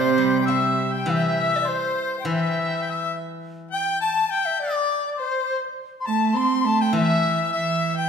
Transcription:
Already playing: cello C3, guzheng C3, dizi C5, harmonica C5
0.18 guzheng G3
0.41 dizi G5
0.46 guzheng C4, harmonica E5, dizi E5
0.93 harmonica G5, dizi G5
1.06 guzheng E3, harmonica E5
1.11 dizi E5
1.16 harmonica G5
1.24 harmonica E5
1.32 harmonica G5
1.40 harmonica E5
1.56 dizi D5 E5
1.61 dizi D5
1.66 harmonica C5, dizi C5
2.20 dizi G5
2.25 guzheng E3, harmonica E5, dizi E5
2.34 harmonica G5
2.43 harmonica E5
2.50 harmonica G5
2.60 harmonica E5
2.68 harmonica G5
2.76 harmonica E5
2.82 harmonica G5
2.91 harmonica E5
3.71 harmonica G5, dizi G5
4.01 harmonica A5, dizi A5
4.30 dizi G5, harmonica G5
4.45 dizi E5
4.60 dizi D5, harmonica D5
5.12 harmonica D5
5.18 harmonica C5, dizi C5
6.00 dizi C6
6.06 cello A3, harmonica A5, dizi A5
6.34 cello C4, harmonica C6, dizi C6
6.65 cello A3, dizi A5
6.81 harmonica G5, dizi G5
6.93 guzheng E3, cello E3, harmonica E5, dizi E5
7.53 cello E3, harmonica E5, dizi E5
7.96 harmonica G5, dizi G5

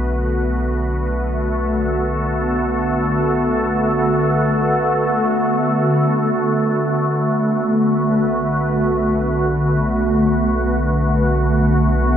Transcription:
Already playing: analog synth bass B1, ambient pad D3 A3 B3 F#4 B4, synth drone B3 F#4
0.99 ambient pad A4
6.23 analog synth bass B1, synth drone B3 F#4
7.37 ambient pad B4

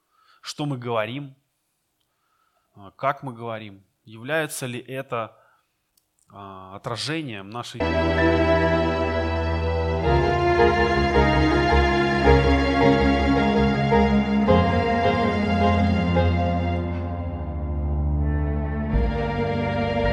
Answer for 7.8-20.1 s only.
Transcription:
Already playing: double bass section E2, synth drone E2, violin section G4 B4 E5
7.82 cello section E4
8.18 grand piano A6
10.03 synth drone C#2, double bass section C#2, cello section F4, violin section G#4 A#4 F5 F6 C7
10.22 double bass section C#2, violin section G#4 A#4
10.57 double bass section C#2, violin section G#4 A#4
10.77 double bass section C#2, violin section G#4 A#4 G#6
10.96 double bass section C#2, violin section G#4
11.14 double bass section C#2, cello section D#4, violin section G#4 A#4
11.33 double bass section C#2, violin section G#4 A#4
11.50 double bass section C#2, cello section F4, violin section G#4
11.69 double bass section C#2, violin section G#4 A#4
12.24 double bass section C#2, cello section C#4, violin section G#4 A#4
12.43 double bass section C#2, violin section G#4 A#4
12.80 double bass section C#2, violin section G#4 A#4
12.99 double bass section C#2, violin section G#4 A#4
13.18 double bass section C#2, violin section G#4
13.36 double bass section C#2, cello section G#3, violin section G#4 A#4
13.55 double bass section C#2, violin section G#4 A#4
13.73 double bass section C#2, cello section G#3, violin section G#4
13.91 double bass section C#2, violin section G#4 A#4
14.47 double bass section F2, synth drone F2, cello section A#3, violin section G#4 C5 F5
14.66 double bass section F2, violin section G#4 C5
15.03 double bass section F2, violin section G#4 C5
15.22 double bass section F2, cello section G#3, violin section G#4 C5
15.41 double bass section F2, violin section G#4
15.59 double bass section F2, violin section G#4 C5
15.77 double bass section F2, violin section G#4 C5
15.96 double bass section F2, cello section F3, violin section G#4
16.15 double bass section F2, violin section G#4 C5
16.70 synth drone D2
18.18 cello section A3
18.92 synth drone G1, double bass section G1, cello section A#3, viola section A#4, violin section D5 F5 D6, taiko
19.65 violin section F6
20.04 grand piano A#6, taiko

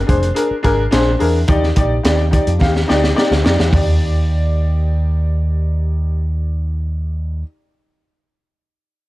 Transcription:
0.07 picked electric bass F1, upright piano D4 G#4 C5, kick, closed hi-hat
0.23 closed hi-hat
0.34 upright piano D4 G#4 A#4, closed hi-hat
0.51 muted picked electric bass stroke
0.63 picked electric bass G#1, upright piano D4 G#4 A#4, kick, snare, closed hi-hat
0.91 picked electric bass A#1, upright piano D4 G#4 C5, snare, closed hi-hat
1.19 picked electric bass E2, upright piano D4 G#4 A#4, open hi-hat
1.48 picked electric bass D#2, upright piano D#4 G4 D5, kick, closed hi-hat
1.64 snare
1.76 picked electric bass A#1, upright piano D#4 G4 D5, kick, closed hi-hat
2.03 picked electric bass D#2, upright piano D#4 G4 D5, snare, closed hi-hat
2.31 upright piano D#4 G4 D5, kick, closed hi-hat
2.47 picked electric bass F2, closed hi-hat
2.60 picked electric bass D#2, upright piano D#4 G4 F5, kick, snare
2.76 snare
2.88 picked electric bass D2, upright piano D#4 G4 D5, snare
3.04 snare
3.14 upright piano D#4 G4 D5, snare
3.31 picked electric bass D2, snare
3.43 picked electric bass F2, upright piano D#4 G4 D5, snare
3.60 picked electric bass E2, snare
3.67 upright piano D#4 G4
3.73 picked electric bass D#2, upright piano D5, kick, floor tom, open hi-hat

